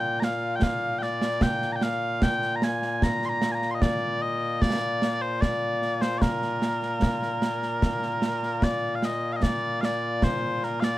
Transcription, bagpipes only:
0.00 10.97 A#2 medium
0.00 10.97 A#3 medium
0.00 10.97 F4 medium
0.00 0.20 G5 loud
0.20 0.24 A#5 medium
0.24 0.56 F5 medium
0.56 0.64 G5 medium
0.64 0.99 F5 loud
0.99 1.42 D5 medium
0.99 1.03 G5 medium
1.42 1.72 G5 loud
1.72 1.83 G5 medium
1.72 1.76 A#5 medium
1.83 2.23 F5 loud
2.23 2.56 G5 loud
2.56 2.64 A#5 medium
2.64 3.03 G#5 medium
3.03 3.26 A#5 loud
3.26 3.52 A#5 loud
3.26 3.29 C6 medium
3.52 3.55 G#5 medium
3.52 3.71 A#5 loud
3.71 3.82 D#5 medium
3.71 3.75 C6 medium
3.82 4.22 D5 loud
4.22 4.61 D#5 loud
4.61 5.22 D5 loud
5.22 5.41 C5 medium
5.41 6.02 D5 medium
6.02 6.18 C5 medium
6.18 8.64 A#4 medium
6.18 6.22 D5 medium
8.64 8.95 D5 medium
8.95 9.05 F5 medium
9.05 9.33 D#5 medium
9.33 9.43 D#5 medium
9.33 9.36 F5 medium
9.43 9.81 D5 medium
9.81 10.24 D5 medium
9.81 9.85 F5 medium
10.24 10.64 C5 medium
10.64 10.80 A#4 medium
10.80 10.97 D5 medium
10.80 10.84 F5 medium

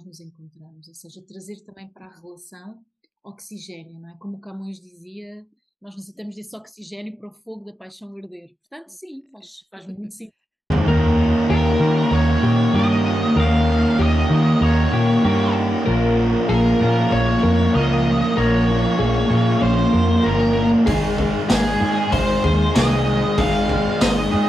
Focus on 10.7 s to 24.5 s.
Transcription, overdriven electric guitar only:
10.70 10.85 G#3 medium
10.70 10.85 C4 medium
10.70 10.84 D#4 medium
10.70 10.84 G#4 medium
10.85 11.81 D#3 medium
10.85 11.81 A#3 medium
10.85 11.80 C#4 medium
10.85 11.80 G4 medium
10.85 11.79 A#4 medium
11.80 12.72 D#3 medium
11.80 12.74 A#3 medium
11.80 12.74 C#4 medium
11.80 12.72 G4 medium
11.80 12.75 A#4 medium
12.73 13.34 D#3 medium
12.73 13.35 A#3 medium
12.73 13.37 C#4 medium
12.73 13.35 G4 medium
12.73 13.38 A#4 medium
13.36 14.28 D#3 medium
13.36 14.31 A#3 medium
13.36 14.30 C#4 medium
13.36 14.28 G4 medium
13.36 14.29 A#4 medium
14.29 15.21 D#3 medium
14.29 15.22 A#3 medium
14.29 15.23 C#4 medium
14.29 15.22 G4 medium
14.29 15.24 A#4 medium
15.23 15.84 D#3 medium
15.23 15.85 A#3 medium
15.23 15.86 C#4 medium
15.23 15.85 G4 medium
15.23 15.87 A#4 medium
15.84 16.82 A#2 medium
15.84 16.81 F3 medium
15.84 16.81 A#3 medium
15.84 16.80 C#4 medium
15.84 16.80 F4 medium
15.84 16.80 A#4 loud
16.80 17.72 A#2 medium
16.80 17.72 F3 medium
16.80 17.74 A#3 medium
16.80 17.73 C#4 medium
16.80 17.72 F4 medium
16.80 17.75 A#4 medium
17.73 18.34 A#2 medium
17.73 18.35 F3 medium
17.73 18.36 A#3 medium
17.73 18.35 C#4 medium
17.73 18.35 F4 medium
17.73 18.37 A#4 medium
18.35 19.28 A#2 medium
18.35 19.28 F3 medium
18.35 19.31 A#3 medium
18.35 19.29 C#4 medium
18.35 19.29 F4 medium
18.35 19.29 A#4 medium
19.29 20.22 A#2 medium
19.29 20.23 F3 medium
19.29 20.24 A#3 medium
19.29 20.23 C#4 medium
19.29 20.23 F4 medium
19.29 20.26 A#4 medium
20.23 20.85 A#2 medium
20.23 20.85 F3 medium
20.23 20.87 A#3 medium
20.23 20.86 C#4 medium
20.23 20.86 F4 medium
20.23 20.88 A#4 medium
20.86 21.82 G#2 medium
20.86 21.79 D#3 medium
20.86 21.81 G#3 medium
20.86 21.81 C4 medium
20.86 21.81 D#4 medium
20.86 21.80 G#4 loud
21.80 22.74 G#2 medium
21.80 22.74 D#3 medium
21.80 22.76 G#3 medium
21.80 22.76 C4 medium
21.80 22.77 D#4 medium
21.80 22.77 G#4 medium
22.75 23.36 G#2 medium
22.75 23.36 D#3 medium
22.75 23.38 G#3 medium
22.75 23.38 C4 medium
22.75 23.39 D#4 medium
22.75 23.39 G#4 medium
23.37 24.30 G#2 medium
23.37 24.30 D#3 medium
23.37 24.32 G#3 medium
23.37 24.32 C4 medium
23.37 24.31 D#4 medium
23.37 24.31 G#4 medium
24.31 24.48 G#2 medium
24.31 24.48 D#3 medium
24.31 24.48 G#3 medium
24.31 24.48 C4 medium
24.31 24.48 D#4 medium
24.31 24.48 G#4 medium

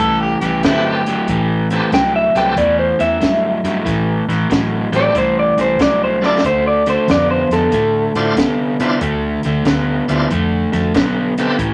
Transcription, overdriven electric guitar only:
0.00 0.36 A2 medium
0.00 0.37 E3 medium
0.42 0.61 A2 medium
0.42 0.61 E3 medium
0.65 1.02 A2 medium
0.65 1.03 F#3 medium
1.07 1.26 A2 medium
1.07 1.27 F#3 medium
1.29 1.67 A2 medium
1.29 1.67 E3 loud
1.71 1.90 A2 medium
1.71 1.90 E3 medium
1.93 2.31 A2 medium
1.93 2.31 F#3 medium
2.36 2.55 A2 medium
2.36 2.55 F#3 medium
2.57 2.95 A2 medium
2.57 2.96 E3 medium
2.99 3.19 A2 medium
2.99 3.19 E3 medium
3.21 3.59 A2 medium
3.21 3.59 F#3 medium
3.65 3.84 A2 medium
3.65 3.84 F#3 medium
3.85 4.24 A2 medium
3.85 4.24 E3 medium
4.29 4.48 A2 medium
4.29 4.48 E3 medium
4.50 4.88 A2 medium
4.50 4.89 F#3 medium
4.92 5.12 A2 medium
4.92 5.12 F#3 medium
5.14 5.53 A2 medium
5.14 5.53 E3 medium
5.58 5.77 A2 medium
5.58 5.77 E3 medium
5.79 6.18 A2 medium
5.79 6.18 F#3 medium
6.22 6.41 A2 medium
6.22 6.42 F#3 medium
6.44 6.82 D3 medium
6.44 6.82 A3 medium
6.87 7.06 D3 medium
6.87 7.06 A3 medium
7.10 7.47 D3 medium
7.10 7.47 B3 medium
7.52 7.71 D3 medium
7.52 7.71 B3 medium
7.73 8.11 D3 medium
7.73 8.12 A3 medium
8.16 8.35 D3 medium
8.16 8.35 A3 medium
8.38 8.76 D3 medium
8.38 8.76 B3 medium
8.80 8.99 D3 medium
8.80 9.00 B3 medium
9.01 9.40 D3 medium
9.01 9.40 A3 medium
9.45 9.64 D3 medium
9.45 9.64 A3 medium
9.65 10.04 D3 medium
9.65 10.04 B3 medium
10.10 10.29 D3 medium
10.10 10.29 B3 medium
10.31 10.69 D3 medium
10.31 10.69 A3 medium
10.72 10.92 D3 medium
10.72 10.92 A3 medium
10.94 11.33 D3 medium
10.94 11.33 B3 medium
11.38 11.57 D3 medium
11.38 11.57 B3 medium
11.58 11.73 A2 medium
11.58 11.73 E3 medium

